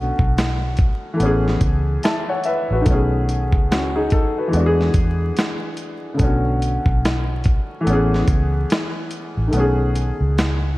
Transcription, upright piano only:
Already playing: D3 A3 B3 C#4 F#4
1.14 E3 A3
1.20 B3 C#4
1.26 G#4
2.04 E5 A5
2.29 C#5 F#5
2.45 B4 E5
2.73 F#4 B4
2.81 D#3 A3
2.88 B3 C#4
2.94 G#4
3.71 C#4 F#4
3.96 D#4 G#4
4.12 D#4 A4
4.38 F#4 B4
4.48 E3 G#3
4.54 B3 D4
4.60 F#4
4.66 G#4
6.14 C#3 A3
6.20 D3 B3 C#4
6.26 F#4
7.81 E3 A3
7.87 B3 C#4
7.93 G#4
9.48 D#3 A3
9.54 B3 C#4
9.60 G#4

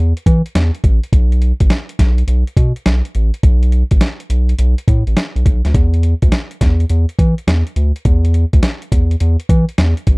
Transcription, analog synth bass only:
Already playing: E2
0.26 E3
0.55 E2
0.84 A1
1.13 B1
1.61 A1
1.99 B1
2.28 B1
2.57 B2
2.86 B1
3.15 A1
3.43 B1
3.91 A1
4.30 B1
4.59 B1
4.88 A2
5.07 A1
5.36 B1
5.46 B1
5.65 D2
5.74 E2
6.22 D2
6.61 E2
6.90 E2
7.19 E3
7.47 E2
7.76 D2
8.05 E2
8.53 D2
8.92 E2
9.21 E2
9.49 E3
9.78 E2
10.07 A1

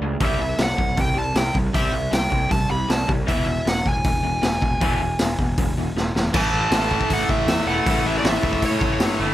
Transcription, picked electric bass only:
0.01 C#2
0.20 C2
0.39 C2
0.58 C2
0.78 C2
0.97 C2
1.16 C2
1.35 C2
1.55 C2
1.74 C2
1.92 C2
2.13 C2
2.31 C2
2.50 C2
2.71 C2
2.90 C2
3.08 C2
3.28 E1
3.47 E1
3.66 E1
3.85 E1
4.04 E1
4.23 E1
4.43 E1
4.62 E1
4.81 E1
5.00 E1
5.20 E1
5.38 E1
5.57 E1
5.76 E1
5.96 E1
6.15 E1
6.33 A1
6.53 A1
6.71 A1
7.10 A1
7.29 A1
7.47 E2
7.66 E1
7.86 A1
8.04 A1
8.24 A1
8.43 E1
8.62 A2
8.81 A1
9.00 G2
9.20 G1

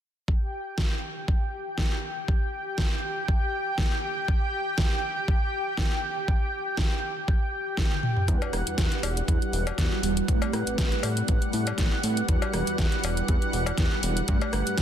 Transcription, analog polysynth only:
8.27 G3 D4 E4 F#4 B4
10.03 G3 D4 E4 F#4 B4
10.27 A3 C4 E4 G4 B4
12.03 A3 C4 E4 G4 B4
12.28 G3 E4 F#4 B4
14.03 G3 D4 E4 F#4 B4
14.27 A3 D4 B4

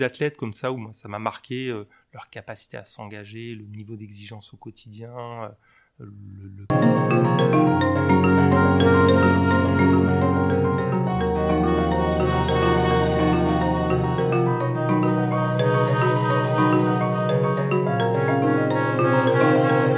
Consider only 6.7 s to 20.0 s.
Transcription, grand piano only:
Already playing: D#5
6.82 A#5
6.97 C#5
7.11 C5
7.25 A#5
7.39 C5
7.54 F5
7.67 A#5
7.82 C6
7.96 C#5
8.09 A#5
8.23 A#4
8.38 F#5
8.51 C6
8.65 C#5
8.80 C5
8.94 C6
9.08 C5
9.22 A#5
9.36 A#5
9.50 C6
9.65 C#5
9.79 A#5
9.93 A#4
10.08 F#5
10.21 C6
10.36 C#5
10.50 C5
10.64 C6
10.79 C5
10.93 A#5
11.07 F#5
11.21 A#5
11.36 D#5
11.50 F#5
11.64 A#4
11.78 F5
11.92 A#5
12.06 D#5
12.20 C5
12.34 A#5
12.49 C5
12.62 F#5
12.77 F#5
12.91 A#5
13.05 D#5
13.20 F#5
13.33 A#4
13.47 F5
13.61 A#5
13.76 D#5
13.90 C5
14.04 A#5
14.18 C5
14.32 F#5
14.46 B5
14.61 C#6
14.75 D#5
14.89 B5
15.04 B4
15.18 F#5
15.32 C#6
15.46 D#5
15.60 C#5
15.74 C#6
15.88 C#5
16.02 B5
16.16 B5
16.30 C#6
16.44 D#5
16.58 B5
16.73 B4
16.87 F#5
17.01 C#6
17.15 D#5
17.29 C#5
17.44 C#6
17.58 C#5
17.72 B5
17.86 F5
18.00 A#5
18.14 C#5
18.29 F5
18.43 A#4
18.57 D#5
18.71 A#5
18.85 C#5
18.99 C5
19.13 A#5
19.27 C5
19.42 F5
19.56 F5
19.70 A#5
19.84 C#5

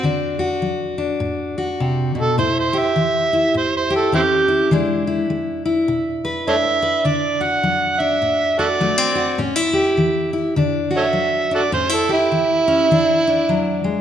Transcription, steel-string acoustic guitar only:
Already playing: F#4
0.03 D3 D4
0.39 F#4
0.62 F#3
0.98 D4
1.20 A2
1.58 F#4
1.80 C3
2.15 B2
2.38 A2 E4
2.73 G4
2.96 E3
3.33 E4
3.54 A2
3.90 G4
4.12 E3 C#4
4.48 E4
4.71 E3 G#3 D4 E4
5.07 E4
5.30 G#3
5.65 E4
5.88 B2
6.25 B4
6.47 G#3 D4
6.82 B4
7.05 D3 D4
7.41 F#4
7.63 F#3
8.00 D4
8.22 A2
8.59 F#4
8.80 F#3 A3
8.98 C4
9.15 F#4
9.38 A2 C#4
9.56 E4
9.73 G4
9.97 E3
10.33 E4
10.56 D3 D4
10.91 F#4
11.13 F#3
11.51 D4
11.72 A2 C#4
11.89 E4
12.09 G4
12.32 E3
12.68 C#4
12.91 E3 D4
13.27 D4
13.49 F#3
13.84 G#3

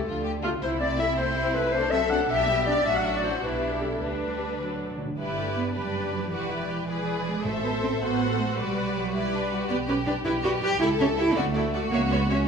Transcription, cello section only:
0.06 D3
0.62 C3
2.30 B2
2.86 A2
3.44 B2
4.02 D3
5.18 G3
5.38 A3
5.56 B3
5.75 G3
6.13 F#3
6.31 E3
7.27 G#3
7.46 A3
7.64 B3
7.83 C4
8.02 B3
8.39 A3
8.58 G3
8.96 F#3
9.14 G3
9.69 B3
9.88 C#4
10.06 D4
10.25 E4
10.43 F#4
10.62 G4
10.81 E4
11.00 C#4
11.18 E4
11.37 A3
11.92 A#3
12.11 B3
12.30 C#4

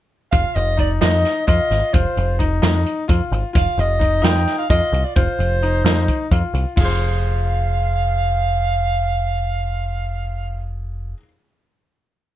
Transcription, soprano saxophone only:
0.32 F5
0.56 D#5
0.80 D5
1.01 D#5
1.47 D#5
1.94 C5
3.57 F5
3.80 D#5
4.24 G5
4.59 F5
4.70 D#5
5.04 D5
5.16 C5
6.77 F5

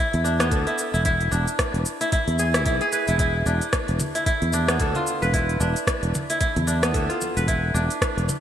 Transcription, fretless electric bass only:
0.14 E2
0.52 D2
0.94 E1
1.32 E1
1.74 E1
2.28 E2
2.66 B1
3.08 E1
3.46 E1
3.89 E1
4.42 E2
4.80 D2
5.23 E1
5.61 E1
6.03 E1
6.56 E2
6.94 D2
7.37 E1
7.74 E1
8.17 E1

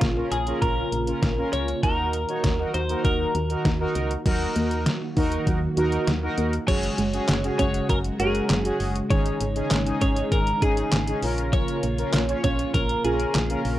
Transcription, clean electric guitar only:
Already playing: F4
0.32 G#4
0.62 A#4
1.53 C#5
1.83 A#4
2.74 C5
3.05 A#4
6.68 C#5
7.59 C#5
7.90 A#4
8.20 G#4
9.11 C#5
10.02 C#5
10.32 A#4
10.62 G#4
11.53 C#5
12.44 C#5
12.74 A#4
13.05 G#4

